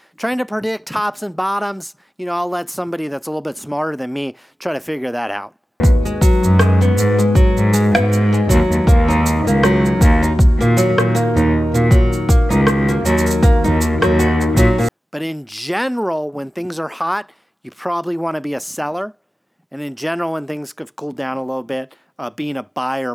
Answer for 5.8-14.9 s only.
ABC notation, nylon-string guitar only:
X:1
M:4/4
L:1/16
Q:"Swing 16ths" 1/4=79
K:D#phr
V:1 name="Nylon-string guitar"
z G, F,2 G, B,2 G, F,2 G, B, z G, F,2 | A, D2 A, F,2 A, D z A, F,2 A, D2 A, | F,2 A, D z A, F,2 A, D z F, F z F, A, |]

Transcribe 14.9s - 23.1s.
But in general, when things are hot, you probably want to be a seller. And in general, when things have cooled down a little bit, uh, being a buyer